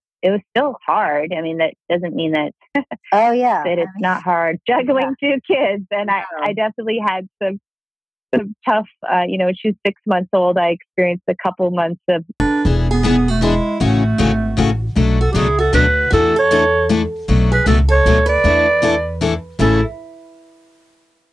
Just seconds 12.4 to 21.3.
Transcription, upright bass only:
12.65 E1
13.81 A1
14.19 G#1
14.58 A1
14.96 B1
15.34 C#2
15.73 D2
16.12 E2
17.29 B1
17.66 C#2
18.05 D2
18.44 E2
19.59 A1

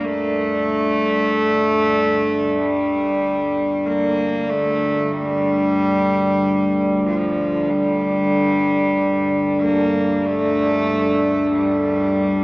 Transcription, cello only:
0.04 A3
2.59 G3
3.86 A#3
4.49 A3
5.12 G3
7.06 F3
7.69 G3
9.61 A#3
10.25 A3
11.53 G3

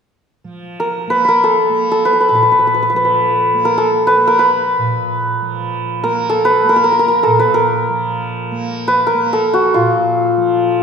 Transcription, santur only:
0.80 A#4
1.10 B4
1.25 A#4 B4
1.44 A4
1.92 A4
2.05 B4
2.13 B4
2.20 B4
2.29 B4
2.35 B4
2.43 B4
2.52 B4
2.59 B4
2.67 B4
2.74 B4
2.83 B4
2.90 B4
2.96 B4
3.05 B4
3.65 A#4
3.78 A4
4.07 B4
4.27 A#4
4.39 B4
6.04 A#4
6.29 A4
6.45 B4
6.69 A#4
6.76 A#4
6.84 A#4
6.92 A#4
6.99 A#4
7.08 A#4
7.23 A4
7.39 B4
7.54 A#4
8.88 B4
9.07 A#4
9.33 A4
9.54 F#4
9.74 F4

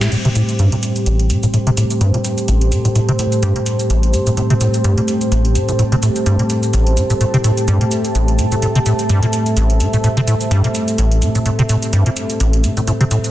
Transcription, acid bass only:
0.12 A2
0.25 C3
0.36 A2
0.59 G2
0.72 A#2
1.07 A1
1.30 A2
1.43 A2
1.54 A2
1.67 C3
1.77 A2
2.01 G2
2.14 A#2
2.48 A1
2.72 A2
2.85 A2
2.95 A2
3.09 C3
3.19 A2
3.43 G2
3.56 A#2
3.90 A1
4.14 A2
4.27 A2
4.37 A2
4.50 C3
4.61 A2
4.84 G2
4.98 A#2
5.32 A1
5.55 A2
5.69 A2
5.79 A2
5.92 C3
6.03 A2
6.26 G2
6.39 A#2
6.73 A1
6.97 A2
7.10 A2
7.21 A2
7.34 C3
7.44 A2
7.68 G2
7.81 A#2
8.15 A1
8.39 A2
8.52 A2
8.62 A2
8.76 C3
8.86 A2
9.10 G2
9.23 A#2
9.57 A1
9.80 A2
9.93 A2
10.04 A2
10.17 C3
10.27 A2
10.51 G2
10.64 A#2
10.98 A1
11.22 A2
11.35 A2
11.46 A2
11.59 C3
11.69 A2
11.93 G2
12.06 A#2
12.40 A1
12.64 A2
12.77 A2
12.88 A2
13.01 C3
13.11 A2

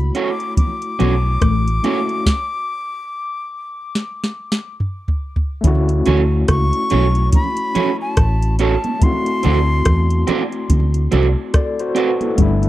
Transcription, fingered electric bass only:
1.01 B1
1.42 A1
5.65 D2
6.07 D2
6.49 C#2
6.93 B1
8.18 A1
9.45 D2
9.87 E2
10.70 D2
11.13 C2
12.39 G1

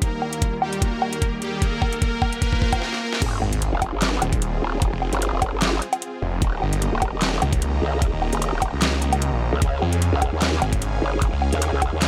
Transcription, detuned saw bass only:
3.42 G#1
4.22 D#1
4.42 D#1
4.93 F1
6.22 F1
6.62 G1
7.42 C#2
7.62 C#2
8.13 D#1
8.73 C#2
9.33 A#1
9.82 F2
10.62 G#1
10.82 G#1
11.33 C#2

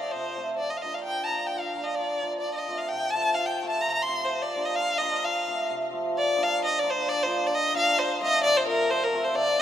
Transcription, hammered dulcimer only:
Already playing: C3 F3 A3 C4 F4
0.15 C3
0.37 F3 A3 C4 F4
0.61 F3
0.83 F3 A#3 D4 F4
1.07 F3
1.29 F3 A#3 D4 F4
1.55 F3
1.75 F3 A#3 D4 F4
2.00 F3
2.22 F3 A#3 D4 F4
2.45 F3
2.68 F3 A3 C4 F4
2.91 C3
3.14 F3 A3 C4 F4
3.39 F3
3.63 F3 A3 C4 F4
3.85 C3
4.08 F3 A3 C4 F4
4.33 F3
4.55 F3 A#3 D4 F4
4.79 F3
5.00 F3 A#3 D4 F4
5.25 F3
5.48 F3 A3 C4 F4
5.70 C3
5.91 F3 A3 C4 F4
6.15 F3
6.36 F3 A#3 D4 F4
6.60 F3
6.82 F3 A#3 D4 F4
7.05 F3
7.25 F3 A#3 D4 F4
7.51 F3
7.74 F3 A#3 D4 F4
7.97 F3
8.20 F3 A3 C4 F4
8.45 C3
8.66 F3 A3 C4 F4
8.91 F3
9.13 F3 A3 C4 F4
9.34 C3
9.57 F3 A3 C4

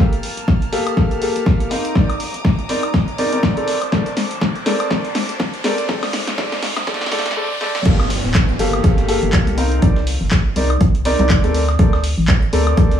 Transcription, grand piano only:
0.00 A#3 G4 A4 F5
0.72 A#3 G4 A4 F5
0.97 A#3 G4 A4 F5
1.22 A#3 G4 A4 F5
1.71 C4 D#4 A#4 F5
1.95 C4 D#4 A#4 D5
2.69 C4 D#4 A#4 D5
3.18 C4 D#4 A#4 D5
3.33 C4 D#4 A#4 D5
3.57 C4 A4 A#4 D5
3.92 C4 A4 A#4 D5
4.66 C4 A4 A#4 D5
4.90 C4 A4 A#4 D5
5.64 C4 A4 A#4 D5
5.89 C4 A4 D5
6.38 C4 A4 D5
6.87 C4 A4 D5
7.12 C4 A4 D5
7.36 C4 A4 D5
7.61 C4 A4 D5
7.86 A#3 G4 A4 F5
8.59 A#3 G4 A4 F5
8.84 A#3 G4 A4 F5
9.09 A#3 G4 A4 F5
9.58 C4 D#4 A#4 F5
9.82 C4 D#4 A#4 D5
10.56 C4 D#4 A#4 D5
11.05 C4 D#4 A#4 D5
11.19 C4 D#4 A#4 D5
11.44 C4 A4 A#4 D5
11.79 C4 A4 A#4 D5
12.53 C4 A4 A#4 D5
12.77 C4 A4 A#4 D5

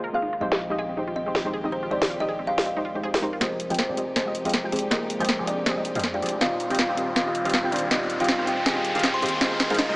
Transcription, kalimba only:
0.14 F5
0.41 D#5
0.79 D#5
1.16 D#5
1.72 C5
1.91 D5
2.20 D#5
2.47 F5
2.66 D#5
3.14 A#4
3.41 C4 C5
3.78 C4 C5
4.16 C4 C5
4.72 G#3 G#4
4.91 A#3 A#4
5.20 C4 C5
5.47 D4 D5
5.66 C4 C5
6.14 D4 D5
6.41 F4 F5
6.78 F4 F5
7.16 F4 F5
7.72 D4 D5
7.91 D#4 D#5
8.20 F4 F5
8.47 G4 G5
8.66 G#4 G#5
9.14 C5 C6
9.41 D#4 D#5
9.79 D#4 D#5

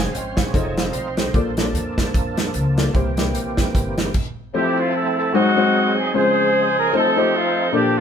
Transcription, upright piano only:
Already playing: F5 G#5
0.14 D#5 G5
0.37 C#5 F5
0.54 A3 D#4 F4 C5
0.78 D5 F5
0.94 D5
1.18 A4 C5
1.34 A#2 A#3 F4 A4 D5
1.57 A#3 F4 A4 C#5
1.63 D5
2.77 A#3 F4 A4 D5
2.94 C3 A#3 E4 G4 C5
3.17 A#3 E4 G4 D5
4.54 F3 A3 C4 E4 C5
5.33 G#2 G#3 C4 D#4 F#4 C5
5.56 G#3 C4 D#4 F#4 C5
6.13 G#3 C4 C#4 F4 C5
6.93 A3 C4 D#4 F4 C5
7.16 A3 C4 D#4 F4 C5
7.72 A#2 A#3 D4 F4 A4 D5

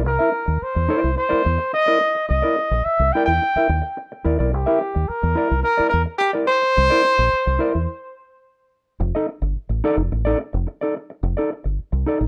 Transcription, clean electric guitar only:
0.04 muted clean electric guitar stroke
0.19 E4 A#4 E5
0.32 muted clean electric guitar stroke
0.46 muted clean electric guitar stroke
0.75 muted clean electric guitar stroke
0.88 E4 A#4 D5
1.03 muted clean electric guitar stroke
1.16 muted clean electric guitar stroke
1.29 E4 A#4 D5
1.44 muted clean electric guitar stroke
1.58 muted clean electric guitar stroke
1.73 muted clean electric guitar stroke
1.86 E4 A#4 D5
2.01 muted clean electric guitar stroke
2.15 muted clean electric guitar stroke
2.29 muted clean electric guitar stroke
2.42 E4 A#4 D5
2.58 muted clean electric guitar stroke
2.72 muted clean electric guitar stroke
3.01 muted clean electric guitar stroke
3.15 E4 A#4 D5
3.29 muted clean electric guitar stroke
3.42 muted clean electric guitar stroke
3.56 E4 A#4 E5
3.69 muted clean electric guitar stroke
3.82 muted clean electric guitar stroke
3.97 muted clean electric guitar stroke
4.12 muted clean electric guitar stroke
4.24 E4 A#4 D5
4.39 E4 A#4 D5
4.52 muted clean electric guitar stroke
4.66 E4 A#4 E5
4.81 muted clean electric guitar stroke
4.95 muted clean electric guitar stroke
5.23 muted clean electric guitar stroke
5.35 E4 A#4 D5
5.50 muted clean electric guitar stroke
5.63 muted clean electric guitar stroke
5.77 E4 A#4 D5
5.92 muted clean electric guitar stroke
6.06 muted clean electric guitar stroke
6.21 muted clean electric guitar stroke
6.33 E4 A#4 D5
6.48 muted clean electric guitar stroke
6.62 muted clean electric guitar stroke
6.77 muted clean electric guitar stroke
6.90 E4 A#4 D5
7.05 muted clean electric guitar stroke
7.18 muted clean electric guitar stroke
7.46 muted clean electric guitar stroke
7.59 E4 A#4 D5
7.75 muted clean electric guitar stroke
9.00 muted clean electric guitar stroke
9.15 D#4 A4 D#5
9.29 muted clean electric guitar stroke
9.42 muted clean electric guitar stroke
9.69 muted clean electric guitar stroke
9.84 D#4 A4 D5
9.98 muted clean electric guitar stroke
10.12 muted clean electric guitar stroke
10.25 D#4 A4 D5
10.40 muted clean electric guitar stroke
10.53 muted clean electric guitar stroke
10.67 muted clean electric guitar stroke
10.81 D#4 A4 D5
10.97 muted clean electric guitar stroke
11.10 muted clean electric guitar stroke
11.23 muted clean electric guitar stroke
11.37 D#4 A4 D5
11.52 muted clean electric guitar stroke
11.64 muted clean electric guitar stroke
11.92 muted clean electric guitar stroke
12.06 D#4 A4 D5
12.21 muted clean electric guitar stroke

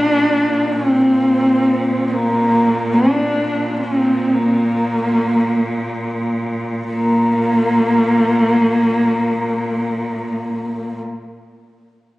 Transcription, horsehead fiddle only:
Already playing: D4
0.72 C4
2.09 C4
2.14 A#3
2.93 D4
3.81 C#4
3.98 C4
4.35 A#3
6.93 A#3

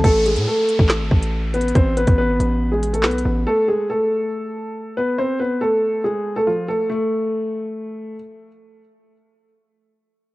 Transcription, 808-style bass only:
0.04 A1
0.36 A2
0.79 A1
1.00 G#1
1.11 A1
1.76 A1
2.08 A1
2.29 G#1
2.40 A1
3.04 B1
3.25 A1

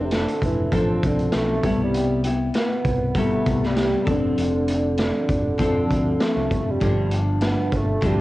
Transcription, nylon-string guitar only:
Already playing: C4 D4 A4
0.13 C4 D4 A4
0.72 F3 C4 D4 A4
1.63 C3 G3 B3 E4 G4
2.24 B3 E4 G4
3.16 C3 G3 B3 E4 G4
4.05 C4 D4 A4
4.10 F3
5.58 F3 C4 D4
5.63 A4
6.80 G2 D3 F3
6.86 D4
8.01 G2 D3 F3
8.05 C4 D4

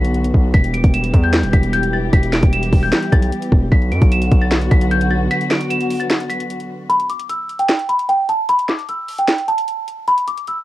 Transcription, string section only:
Already playing: D3 F#3 B3 F#4
0.54 E3 G3 G4
3.72 D3 F#3 B3 F#4

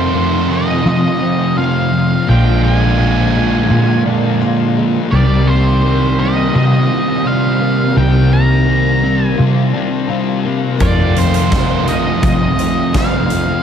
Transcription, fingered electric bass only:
Already playing: F2
0.85 F3
2.29 A#1
3.70 A#2
5.12 C2
6.55 C3
7.96 C2
9.39 C3
10.80 F2
12.23 F3

